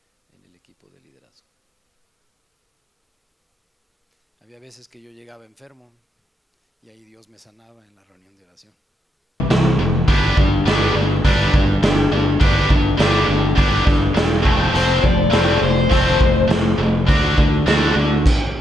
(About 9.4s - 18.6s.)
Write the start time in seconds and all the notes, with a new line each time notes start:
9.49 C2 C3 E3, snare, open hi-hat
9.79 F1 C3 E3
10.08 G1 G3 B3 D4, kick, open hi-hat
10.37 G1 G3 D4, kick
10.65 G1 G3 B3 D4, snare, open hi-hat
10.95 G1 G3 D4
11.25 G1 G3 B3 D4, kick, open hi-hat
11.54 G1 G3 D4, kick
11.82 G1 G3 D4, snare, open hi-hat
12.11 G1 G3 D4
12.40 G1 G3 B3 D4, kick, open hi-hat
12.69 G1 G3 D4, kick
12.97 G1 G3 B3 D4, snare, open hi-hat
13.27 G1 G3 D4
13.55 G1 G3 B3 D4, kick, open hi-hat
13.85 G1 G3 D4, kick, snare
14.15 E1 G3 D4, snare, open hi-hat
14.42 F1 F3 A3 C4, kick
14.72 F1 F3 A3 C4, open hi-hat
14.77 C5
15.01 F1 F3 A3 D5, kick
15.30 F1 F3 A3 C4, snare, open hi-hat
15.60 F1 F3 A3
15.64 C5
15.90 F1 F3 A3 C4, kick, open hi-hat
15.94 C5
16.19 F1 F3 A3, kick
16.48 F1 F3 A3, snare, open hi-hat
16.78 F1 F3 A3
17.07 D2 D3 D4 F#4, kick, open hi-hat
17.37 D2 D3 D4, kick
17.66 D2 D3 D4 F#4, snare, open hi-hat
17.96 D2 D3 D4
18.26 kick, crash